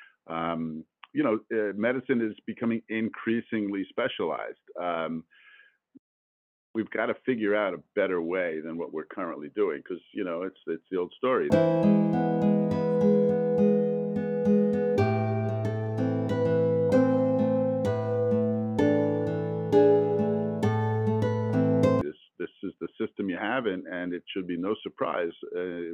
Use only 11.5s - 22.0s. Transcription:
11.52 14.94 E3 medium
11.52 12.67 E4 medium
11.52 12.66 C5 medium
11.83 12.40 G#3 soft
12.13 12.70 B3 soft
12.42 13.00 G#3 medium
12.71 13.28 B3 soft
12.71 13.83 E4 soft
12.71 13.82 B4 medium
13.01 13.57 G#3 soft
13.29 14.15 B3 soft
13.58 14.44 G#3 soft
14.16 14.72 B3 soft
14.45 14.99 G#3 soft
14.73 14.97 B3 soft
14.98 17.83 A2 medium
14.98 15.62 G4 medium
15.49 16.93 A3 soft
15.65 16.27 A4 medium
15.98 16.44 E3 soft
15.98 16.92 C4 soft
16.29 16.90 B4 medium
16.45 16.92 E3 soft
16.92 17.82 E3 soft
16.92 17.83 C4 medium
16.92 17.82 C5 medium
17.39 17.86 A3 soft
17.85 20.58 A2 medium
17.85 18.74 B4 medium
18.31 19.72 A3 soft
18.78 19.26 E3 soft
18.78 19.72 D4 medium
18.78 19.69 A4 medium
19.27 19.72 E3 soft
19.72 20.59 E3 soft
19.72 20.59 D4 soft
19.72 20.59 G#4 medium
20.19 20.63 A3 soft
20.63 22.01 A2 medium
20.63 21.20 A4 medium
21.07 22.01 A3 soft
21.22 21.81 B4 medium
21.53 21.97 E3 soft
21.53 22.01 C4 soft
21.83 22.01 C5 medium

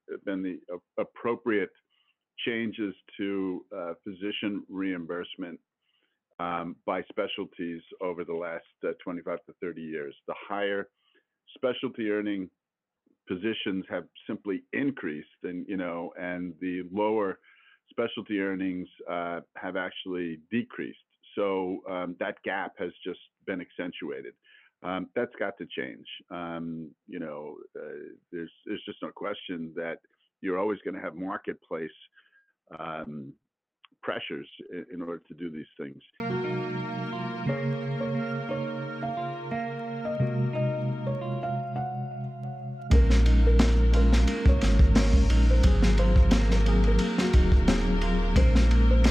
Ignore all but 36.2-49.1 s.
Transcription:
36.20 37.43 C3 medium
36.20 37.44 F#3 medium
36.20 37.43 G#3 medium
36.20 36.41 A#3 medium
36.20 41.56 A#3 medium
36.20 41.56 A#4 medium
36.20 41.55 F5 medium
36.30 36.74 F#4 medium
36.44 37.09 D#4 medium
37.13 37.45 F4 medium
37.46 40.15 C#3 medium
37.46 38.12 A#3 medium
37.46 40.16 A#3 medium
37.46 40.17 G#4 medium
37.46 37.94 C#5 medium
38.00 38.45 C#5 medium
38.15 38.45 A#3 medium
38.49 39.14 D#4 medium
38.49 38.96 C#5 medium
39.03 39.47 F5 medium
39.17 39.49 F4 medium
39.51 40.16 A#3 medium
39.51 39.98 F5 medium
40.05 40.49 D#5 medium
40.20 41.56 C3 medium
40.20 41.56 G#3 medium
40.20 40.50 A#3 medium
40.20 41.57 F#4 medium
40.53 41.18 D#4 medium
40.53 41.01 D#5 medium
41.07 41.36 C#5 medium
41.21 41.54 F4 medium
41.43 41.72 F5 medium
41.76 42.20 F#5 medium
42.90 44.25 A#1 medium
42.90 43.89 G#3 medium
42.90 43.23 A#3 medium
42.90 49.10 A#3 medium
42.90 43.90 C#4 medium
42.90 43.91 A#4 medium
42.90 49.10 A#4 medium
42.90 kick loud
42.90 ride medium
42.95 43.40 A#4 medium
43.10 snare soft
43.26 43.91 D#4 medium
43.26 ride medium
43.47 43.91 A#4 medium
43.59 snare loud
43.59 ride medium
43.92 44.92 G#3 medium
43.92 44.92 C#4 medium
43.92 44.27 F4 medium
43.92 44.93 A#4 medium
43.92 ride medium
43.96 44.42 A#4 loud
44.13 snare soft
44.27 44.93 A#3 loud
44.27 ride medium
44.46 44.93 C#5 medium
44.46 kick loud
44.61 45.28 G#1 medium
44.61 snare soft
44.61 ride medium
44.79 kick loud
44.95 45.60 G#3 medium
44.95 45.27 A#3 medium
44.95 45.61 C#4 medium
44.95 45.61 A#4 medium
44.95 45.44 C#5 medium
44.95 snare loud
44.95 open hi-hat medium
45.13 kick medium
45.30 45.61 A#1 loud
45.30 45.64 D#4 medium
45.30 ride medium
45.50 45.95 C5 medium
45.63 46.97 G#1 loud
45.63 46.63 F#3 medium
45.63 46.63 C4 medium
45.63 46.64 G#4 loud
45.63 kick loud
45.63 ride loud
45.82 snare medium
45.98 46.31 F4 medium
45.98 46.46 C5 loud
45.98 ride medium
46.16 kick medium
46.31 46.98 A#3 loud
46.31 snare loud
46.31 ride medium
46.51 46.82 A#4 medium
46.51 snare soft
46.65 47.65 F#3 medium
46.65 47.65 C4 medium
46.65 47.66 G#4 medium
46.65 ride medium
46.84 47.17 A#4 medium
46.84 ride soft
46.99 47.32 A#3 medium
46.99 ride medium
47.18 47.65 F#4 medium
47.18 snare medium
47.33 48.34 D#1 medium
47.33 48.00 D#4 medium
47.33 kick loud
47.33 ride medium
47.52 kick medium
47.68 48.33 F#3 medium
47.68 48.33 C4 medium
47.68 48.34 G#4 medium
47.68 snare loud
47.68 ride medium
48.01 48.36 F4 medium
48.01 ride medium
48.35 49.10 A#1 loud
48.35 49.10 G#3 medium
48.35 49.02 A#3 loud
48.35 49.10 C#4 medium
48.35 49.10 A#4 loud
48.35 48.84 C5 medium
48.35 kick loud
48.35 ride medium
48.55 snare soft
48.71 ride medium
48.91 49.10 C5 loud
49.04 49.10 A#3 medium
49.04 snare loud
49.04 ride medium

